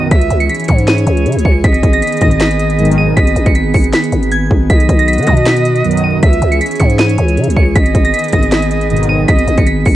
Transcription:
Already playing: impact
0.11 808-style bass C#2, analog synth pad E3 C#4 G#4, flute E5, synth bell B6, kick, closed hi-hat
0.21 closed hi-hat
0.30 808-style bass C#2, closed hi-hat
0.40 synth bell C#7, closed hi-hat
0.49 synth bell B6, closed hi-hat
0.55 closed hi-hat
0.60 closed hi-hat
0.64 closed hi-hat
0.68 808-style bass G#2, synth bell C#7, kick, closed hi-hat
0.78 closed hi-hat
0.87 flute C#5, synth bell D#7, snare, clap, closed hi-hat
0.98 closed hi-hat
1.07 808-style bass C#2, closed hi-hat
1.17 closed hi-hat
1.26 808-style bass C#3, closed hi-hat
1.32 808-style bass C#2, closed hi-hat
1.39 closed hi-hat
1.45 808-style bass C#2, synth bell C#7, kick
1.64 808-style bass G#1, analog synth pad D#3 B3, flute D#5, synth bell B6, kick, closed hi-hat
1.74 closed hi-hat
1.83 808-style bass G#1, kick, closed hi-hat
1.93 synth bell A#6, closed hi-hat
2.02 synth bell B6, closed hi-hat
2.07 closed hi-hat
2.12 closed hi-hat
2.17 closed hi-hat
2.21 808-style bass G#1, analog polysynth B1 G#2 D#3, synth bell A#6, kick, closed hi-hat
2.31 closed hi-hat
2.40 synth bell B6, snare, clap, closed hi-hat
2.51 closed hi-hat
2.59 closed hi-hat
2.70 closed hi-hat
2.79 analog polysynth B1 G#2 D#3, closed hi-hat
2.85 closed hi-hat
2.91 closed hi-hat
2.98 synth bell D#7
3.17 808-style bass G#1, flute D#5, synth bell B6, kick, closed hi-hat
3.27 closed hi-hat
3.36 808-style bass G#1, closed hi-hat
3.46 808-style bass G#1, synth bell C#7, kick, closed hi-hat
3.55 synth bell B6, closed hi-hat
3.74 808-style bass G#1, synth bell C#7, kick, open hi-hat
3.84 closed hi-hat
3.93 synth bell B6, snare, clap, closed hi-hat
4.04 closed hi-hat
4.12 808-style bass G#1, closed hi-hat
4.23 closed hi-hat
4.32 synth bell G#6, closed hi-hat
4.51 808-style bass G#1, kick
4.70 808-style bass B1, analog synth pad F#4, flute D#5, synth bell B6, kick, closed hi-hat
4.80 closed hi-hat
4.89 808-style bass B1, kick, closed hi-hat
4.99 synth bell A#6, closed hi-hat
5.08 synth bell B6, closed hi-hat
5.13 closed hi-hat
5.18 808-style bass D#3, closed hi-hat
5.23 closed hi-hat
5.27 analog polysynth B1 F#2 D#3, 808-style bass B2, synth bell A#6, kick, closed hi-hat
5.37 closed hi-hat
5.46 synth bell B6, snare, clap, closed hi-hat
5.57 closed hi-hat
5.65 closed hi-hat
5.76 closed hi-hat
5.85 analog polysynth B1 F#2 D#3, closed hi-hat
5.91 closed hi-hat
5.97 closed hi-hat
6.04 synth bell D#7
6.22 808-style bass C#2, analog synth pad E3 C#4 G#4, flute E5, synth bell B6, kick, closed hi-hat
6.33 closed hi-hat
6.42 808-style bass C#2, closed hi-hat
6.52 synth bell C#7, closed hi-hat
6.61 synth bell B6, closed hi-hat
6.66 closed hi-hat
6.71 closed hi-hat
6.76 closed hi-hat
6.80 808-style bass G#2, synth bell C#7, kick, closed hi-hat
6.90 closed hi-hat
6.99 flute C#5, synth bell D#7, snare, clap, closed hi-hat
7.09 closed hi-hat
7.18 808-style bass C#2, closed hi-hat
7.28 closed hi-hat
7.37 808-style bass C#3, closed hi-hat
7.44 808-style bass C#2, closed hi-hat
7.50 closed hi-hat
7.56 808-style bass C#2, synth bell C#7, kick
7.75 808-style bass G#1, analog synth pad D#3 B3 G#4, flute D#5, synth bell B6, kick, closed hi-hat
7.86 closed hi-hat
7.95 808-style bass G#1, kick, closed hi-hat
8.05 synth bell A#6, closed hi-hat
8.14 synth bell B6, closed hi-hat
8.19 closed hi-hat
8.24 closed hi-hat
8.28 closed hi-hat
8.32 808-style bass G#1, analog polysynth B1 G#2 D#3, synth bell A#6, kick, closed hi-hat
8.43 closed hi-hat
8.52 synth bell B6, snare, clap, closed hi-hat
8.62 closed hi-hat
8.71 closed hi-hat
8.81 closed hi-hat
8.90 analog polysynth B1 G#2 D#3, closed hi-hat
8.97 closed hi-hat
9.03 closed hi-hat
9.09 synth bell D#7
9.28 808-style bass G#1, flute D#5, synth bell B6, kick, closed hi-hat
9.39 closed hi-hat
9.48 808-style bass G#1, closed hi-hat
9.58 808-style bass G#1, synth bell C#7, kick, closed hi-hat
9.67 synth bell B6, closed hi-hat
9.85 808-style bass G#1, synth bell C#7, kick, open hi-hat

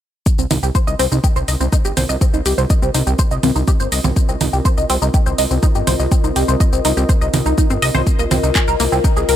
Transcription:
0.26 ambient pad C4, kick, shaker
0.39 analog synth bass C2, synth arpeggio sound C4, shaker
0.43 ambient pad A#4
0.50 analog synth bass C2, synth arpeggio sound D#4, ambient pad F4 D#5, open hi-hat, low conga, shaker
0.63 analog synth bass C2, synth arpeggio sound G4, shaker
0.75 synth arpeggio sound C5, kick, shaker
0.87 analog synth bass C2, synth arpeggio sound D#5, shaker
0.99 analog synth bass C2, synth arpeggio sound C4, open hi-hat, shaker
1.12 analog synth bass C2, synth arpeggio sound D#4, shaker
1.24 synth arpeggio sound G4, kick, shaker
1.36 analog synth bass C2, synth arpeggio sound C5, shaker
1.48 analog synth bass C2, synth arpeggio sound D#5, open hi-hat, shaker
1.60 analog synth bass C2, synth arpeggio sound C4, shaker
1.73 synth arpeggio sound D#4, kick, shaker
1.85 analog synth bass G1, synth arpeggio sound G4, shaker
1.97 analog synth bass C2, synth arpeggio sound C5, open hi-hat, low conga, shaker
2.09 analog synth bass C2, synth arpeggio sound D#5, shaker
2.21 synth arpeggio sound C4, kick, shaker
2.34 analog synth bass C2, synth arpeggio sound D#4, shaker
2.46 analog synth bass C2, synth arpeggio sound G4, open hi-hat, shaker
2.58 analog synth bass C2, synth arpeggio sound C5, shaker
2.70 synth arpeggio sound D#5, kick, shaker
2.82 analog synth bass C2, synth arpeggio sound C4, shaker
2.94 analog synth bass C2, synth arpeggio sound D#4, open hi-hat, shaker
3.07 analog synth bass C2, synth arpeggio sound G4, shaker
3.19 synth arpeggio sound C5, kick, shaker
3.31 analog synth bass C2, synth arpeggio sound D#5, shaker
3.43 analog synth bass C2, synth arpeggio sound C4, open hi-hat, low conga, shaker
3.56 analog synth bass C2, synth arpeggio sound D#4, shaker
3.68 synth arpeggio sound G4, kick, shaker
3.80 analog synth bass G1, synth arpeggio sound C5, shaker
3.92 analog synth bass C2, synth arpeggio sound D#5, open hi-hat, shaker
4.04 analog synth bass C2, synth arpeggio sound C4, low conga, shaker
4.16 kick, shaker
4.29 analog synth bass C2, synth arpeggio sound C4, shaker
4.41 analog synth bass C2, synth arpeggio sound D#4, open hi-hat, low conga, shaker
4.53 analog synth bass C2, synth arpeggio sound G4, shaker
4.65 synth arpeggio sound C5, kick, shaker
4.77 analog synth bass C2, synth arpeggio sound D#5, shaker
4.90 analog synth bass C2, synth arpeggio sound C4, open hi-hat, shaker
5.02 analog synth bass C2, synth arpeggio sound D#4, shaker
5.14 synth arpeggio sound G4, kick, shaker
5.26 analog synth bass C2, synth arpeggio sound C5, shaker
5.38 analog synth bass C2, synth arpeggio sound D#5, open hi-hat, shaker
5.51 analog synth bass C2, synth arpeggio sound C4, shaker
5.63 synth arpeggio sound D#4, kick, shaker
5.75 analog synth bass G1, synth arpeggio sound G4, shaker
5.87 analog synth bass C2, synth arpeggio sound C5, open hi-hat, low conga, shaker
6.00 analog synth bass C2, synth arpeggio sound D#5, shaker
6.12 synth arpeggio sound C4, kick, shaker
6.24 analog synth bass C2, synth arpeggio sound D#4, shaker
6.36 analog synth bass C2, synth arpeggio sound G4, open hi-hat, shaker
6.48 analog synth bass C2, synth arpeggio sound C5, shaker
6.60 synth arpeggio sound D#5, kick, shaker
6.73 analog synth bass C2, synth arpeggio sound C4, shaker
6.85 analog synth bass C2, synth arpeggio sound D#4, open hi-hat, shaker
6.97 analog synth bass C2, synth arpeggio sound G4, shaker
7.09 synth arpeggio sound C5, kick, shaker
7.21 analog synth bass C2, synth arpeggio sound D#5, shaker
7.34 analog synth bass C2, synth arpeggio sound D#4, open hi-hat, low conga, shaker
7.46 analog synth bass C2, synth arpeggio sound D#4, shaker
7.58 synth arpeggio sound D#4, kick, shaker
7.70 analog synth bass G1, synth arpeggio sound C4, shaker
7.82 analog synth bass C2, synth arpeggio sound D#5, open hi-hat, shaker
7.95 analog synth bass C2, synth arpeggio sound C5, low conga, shaker
8.07 kick, shaker
8.19 analog synth bass C2, synth arpeggio sound A#3, shaker
8.31 analog synth bass C2, synth arpeggio sound C4, open hi-hat, low conga, shaker
8.43 analog synth bass C2, synth arpeggio sound D#4, shaker
8.55 synth arpeggio sound G#4, kick, clap, shaker
8.68 analog synth bass C2, synth arpeggio sound A#4, shaker
8.80 analog synth bass C2, synth arpeggio sound A#3, open hi-hat, shaker
8.92 analog synth bass C2, synth arpeggio sound C4, shaker
9.04 synth arpeggio sound D#4, kick, shaker
9.17 analog synth bass C2, synth arpeggio sound G#4, shaker
9.29 analog synth bass C2, synth arpeggio sound A#4, open hi-hat, shaker

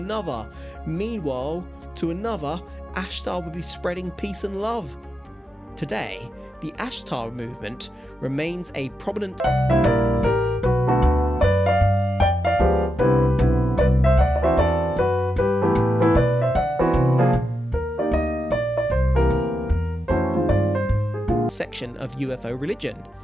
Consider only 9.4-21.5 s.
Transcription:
9.44 upright bass C2, grand piano D5 F#5
9.69 grand piano D3 G3 A#3 E4 C5 E5
9.84 upright bass A#1, grand piano A#4 D5
10.23 upright bass A1, grand piano G4 A#4
10.63 upright bass B1, grand piano F#4 B4
10.87 grand piano D3 A3 B3 F#4
11.02 upright bass D2
11.41 upright bass F#2, grand piano B4 D5
11.66 grand piano D5 F5
11.81 upright bass G2
12.20 upright bass F2, grand piano D5 G5
12.45 grand piano D5 F5
12.59 upright bass D2, grand piano F3 G#3 B3 G4
12.99 upright bass C2, grand piano D3 B3 C4 E4 G4 B4
13.39 upright bass B1, grand piano D3 B3 C4 E4
13.78 upright bass C2, grand piano B4 D5
14.04 grand piano C5 E5
14.17 upright bass D2, grand piano D5 F#5
14.36 grand piano D5
14.42 grand piano E3 C4 D4 F#4 C5 E5
14.57 upright bass E2, grand piano A4 D5
14.96 upright bass F#2, grand piano F#4 B4
15.36 upright bass G2, grand piano G4 B4
15.62 grand piano E3 A3 B3 G4
15.75 upright bass A2
16.00 grand piano E3 A3 B3 E4
16.15 upright bass B2, grand piano B4 D5
16.41 grand piano C5 E5
16.55 upright bass D3, grand piano D5 F#5
16.79 grand piano E3 B3 C4 F#4, muted upright bass stroke
16.94 upright bass C3
17.18 grand piano F3 A#3 D4 G#4
17.33 upright bass A#2
17.72 upright bass D#2, grand piano A#4
17.98 grand piano A#3 D#4 G4 D5
18.11 upright bass D2, grand piano D#5
18.50 upright bass A#1, grand piano D5
18.77 grand piano D5
18.90 upright bass C2, grand piano C5
19.15 grand piano E3 A#3 C4 G4 A#4
19.30 upright bass D2
19.69 upright bass E2
20.08 upright bass F2, grand piano E3 A3 C#4 F#4 C5
20.35 grand piano D#3 G#3 C4 F4
20.49 upright bass G2, grand piano D5
20.75 grand piano C5
20.89 upright bass G#2
21.14 grand piano G#4
21.28 upright bass A#2, grand piano D3 G#3 A#3 F4

